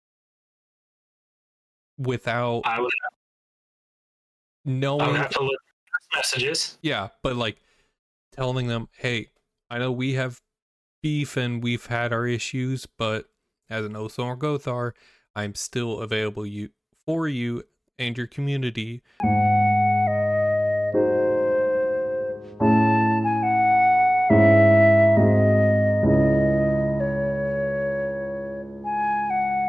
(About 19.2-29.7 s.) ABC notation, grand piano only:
X:1
M:4/4
L:1/8
Q:1/4=70
K:C#m
V:1 name="Grand piano"
G,,4 [DFG]4 | [A,,CEG]4 [G,,CEG]2 [G,,^B,FG]2 | [C,,CEG]8 |]